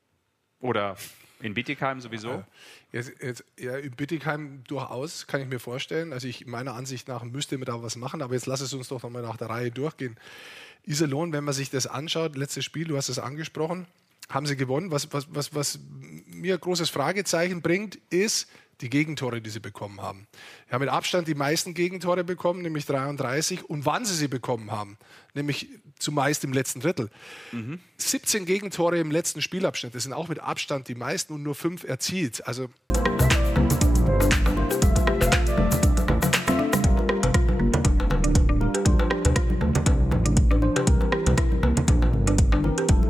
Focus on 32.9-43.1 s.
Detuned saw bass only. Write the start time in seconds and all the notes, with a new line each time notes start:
33.20 C2
33.56 C2
33.81 A#1
34.06 G1
34.82 F1
35.21 F1
35.58 F1
35.83 C2
36.08 A1
36.84 G1
37.23 G1
37.59 G1
37.85 F1
38.10 D1
38.86 D2
39.25 D2
39.61 D2
39.86 C2
40.11 A1
40.87 C2
41.26 C2
41.63 C2
41.88 A#1
42.13 G1
42.89 F1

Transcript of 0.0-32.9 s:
Oder in Bietigheim sowieso? Jetzt, jetzt, ja, in Bittigheim durchaus, kann ich mir vorstellen. Also ich meiner Ansicht nach müsste man da was machen, aber jetzt lass es uns doch nochmal nach der Reihe durchgehen. Iserlohn, wenn man sich das anschaut, letztes Spiel, du hast es angesprochen, haben sie gewonnen. Was, was, was, was mir ein großes Fragezeichen bringt, ist die Gegentore, die sie bekommen haben. Sie haben mit Abstand die meisten Gegentore bekommen, nämlich 33, und wann sie sie bekommen haben, nämlich zumeist im letzten Drittel. 17 Gegentore im letzten Spielabschnitt, das sind auch mit Abstand die meisten und nur fünf erzielt. Also